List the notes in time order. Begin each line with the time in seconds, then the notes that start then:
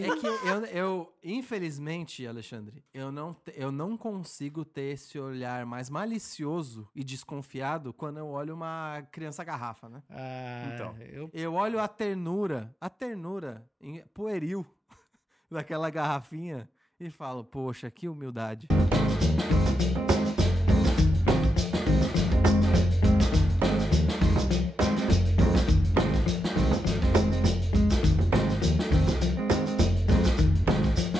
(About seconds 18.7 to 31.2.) Already playing: F1 D#3 G#3 C4
18.78 closed hi-hat, high conga
18.91 G#1 C3 D#3 G#3 C4, snare, closed hi-hat, high conga
19.08 snare, closed hi-hat, shekere
19.21 D#2 F3, closed hi-hat, shekere
19.38 snare
19.50 F1 D#3 G#3 C4, kick, open hi-hat, low conga, shekere
19.66 C2, closed hi-hat, high conga, shekere
19.80 F3, closed hi-hat, shekere
19.95 G#3 C4, high conga
20.09 D#3 G#3 C4, snare, closed hi-hat, high conga, shekere
20.25 closed hi-hat, shekere
20.38 F1 F3, snare, closed hi-hat, high conga, shekere
20.55 closed hi-hat
20.68 F2 D#3 G#3 C4, kick, open hi-hat, low conga, shekere
20.84 kick, snare, high conga, shekere
20.98 F1 D#3, kick, closed hi-hat, shekere
21.14 closed hi-hat
21.27 G#1 C3 D#3 C4, snare, closed hi-hat, high conga, low conga
21.44 kick, closed hi-hat, shekere
21.56 F3, closed hi-hat, shekere
21.73 muted fingered electric bass stroke, snare, closed hi-hat, high conga
21.86 C2 D#3 G#3 C4, kick, open hi-hat, low conga, shekere
22.01 snare, closed hi-hat, high conga, shekere
22.14 G#1 F3, snare, closed hi-hat, shekere
22.30 F1 G#3 C4, kick, closed hi-hat, high conga
22.44 D#3 G#3 C4, closed hi-hat, high conga, shekere
22.61 G#3 C4, snare, closed hi-hat, shekere
22.73 F3, closed hi-hat, high conga, low conga, shekere
22.91 closed hi-hat
23.02 D#3 G#3 C4, kick, closed hi-hat, low conga, shekere
23.20 kick, snare, closed hi-hat, high conga, shekere
23.32 F1 D#3, kick, snare, closed hi-hat, shekere
23.50 closed hi-hat
23.62 G#1 G#3 C4, snare, closed hi-hat, high conga
23.79 snare, closed hi-hat, shekere
23.91 D#2 F3, closed hi-hat, shekere
24.08 snare
24.21 F1 D#3 G#3, muted clean electric guitar stroke, kick, snare, open hi-hat, low conga, shekere
24.36 C2, closed hi-hat, high conga, shekere
24.51 F3, closed hi-hat, shekere
24.79 D#3 G#3 C4, snare, closed hi-hat, high conga, shekere
24.96 G#3 C4, snare, closed hi-hat, shekere
25.08 F1 F3, closed hi-hat, high conga, shekere
25.25 closed hi-hat
25.38 F2 D#3 G#3 C4, kick, open hi-hat, low conga, shekere
25.54 kick, snare, high conga, shekere
25.68 F1 D#3, kick, closed hi-hat, shekere
25.84 closed hi-hat
25.96 G#1 C3 D#3 G#3 C4, snare, closed hi-hat, high conga
26.14 kick, snare, closed hi-hat, shekere
26.26 F3, closed hi-hat, shekere
26.42 muted fingered electric bass stroke, snare, closed hi-hat
26.56 C2 D#3 G#3 C4, kick, snare, open hi-hat, low conga, shekere
26.71 closed hi-hat, high conga, shekere
26.85 G#1 F3, snare, closed hi-hat, shekere
27.02 F1 G#3 C4, kick, snare, closed hi-hat
27.14 D#3 G#3 C4, closed hi-hat, high conga, shekere
27.31 G#3 C4, closed hi-hat, shekere
27.44 F3, closed hi-hat, high conga, shekere
27.62 closed hi-hat
27.73 G#3, kick, closed hi-hat, low conga, shekere
27.90 kick, snare, closed hi-hat, shekere
28.03 F1 D#3, kick, closed hi-hat, shekere
28.19 closed hi-hat, high conga
28.32 G#1 C3 D#3 G#3 C4, snare, closed hi-hat, high conga, low conga
28.49 snare, closed hi-hat, shekere
28.61 D#2 F3, closed hi-hat, shekere
28.79 snare
28.91 F1 D#3 C4, kick, snare, open hi-hat, low conga, shekere
29.06 C2, snare, closed hi-hat, high conga, shekere
29.21 F3, closed hi-hat, shekere
29.37 G#3 C4
29.50 D#3 G#3 C4, closed hi-hat, high conga, shekere
29.66 G#3 C4, closed hi-hat, shekere
29.79 F1 F3, closed hi-hat, high conga, shekere
29.96 closed hi-hat
30.08 F2 G#3 C4, kick, snare, open hi-hat, low conga, shekere
30.24 kick, snare, shekere
30.38 F1 D#3, kick, closed hi-hat, shekere
30.55 closed hi-hat
30.67 G#1 C3 D#3 G#3 C4, snare, closed hi-hat, high conga, low conga
30.83 kick, snare, closed hi-hat, shekere
30.97 F3, closed hi-hat, shekere
31.12 muted fingered electric bass stroke, snare, closed hi-hat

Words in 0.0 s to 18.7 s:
É que eu, eu, infelizmente, Alexandre, eu não, eu não consigo ter esse olhar mais malicioso e desconfiado quando eu olho uma criança garrafa, né? Ah, Então. eu Eu olho a ternura, a ternura em- pueril daquela garrafinha e falo, poxa, que humildade.